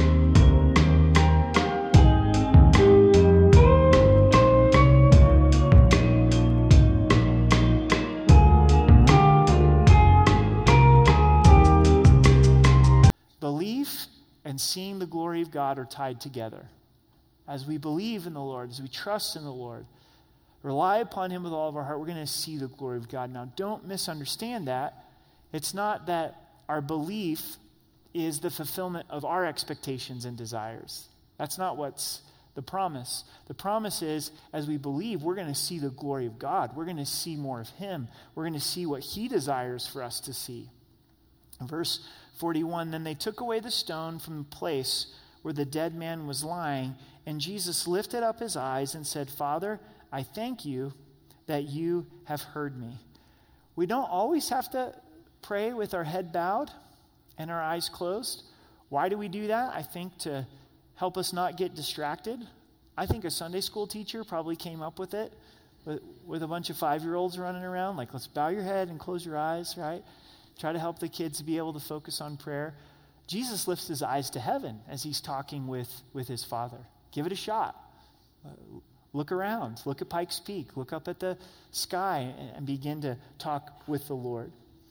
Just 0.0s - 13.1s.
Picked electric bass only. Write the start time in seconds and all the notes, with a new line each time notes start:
Already playing: D#2
0.35 D2
0.76 D#2
1.94 G#1
2.54 D#2
2.73 G#2
3.14 F2
3.53 D#2
3.93 G1
4.33 A#1
4.73 C2
5.12 C#2
5.72 A#1
6.71 G#1
7.11 A#1
8.30 D2
8.88 A#2
9.09 D3
9.48 D2
9.87 F1
10.27 G#1
10.66 C2
11.06 D2
11.45 D#2
12.05 C2
13.03 A#1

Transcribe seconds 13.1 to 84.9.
Belief and seeing the glory of God are tied together. As we believe in the Lord, as we trust in the Lord, rely upon Him with all of our heart, we're going to see the glory of God. Now, don't misunderstand that. It's not that our belief is the fulfillment of our expectations and desires. That's not what's the promise. The promise is, as we believe, we're going to see the glory of God. We're going to see more of Him. We're going to see what He desires for us to see. In verse 41 Then they took away the stone from the place where the dead man was lying, and Jesus lifted up his eyes and said, Father, I thank you that you have heard me. We don't always have to pray with our head bowed and our eyes closed. Why do we do that? I think to help us not get distracted. I think a Sunday school teacher probably came up with it with, with a bunch of five year olds running around, like, let's bow your head and close your eyes, right? Try to help the kids be able to focus on prayer. Jesus lifts his eyes to heaven as he's talking with, with his father. Give it a shot. Look around. Look at Pikes Peak. Look up at the sky and, and begin to talk with the Lord.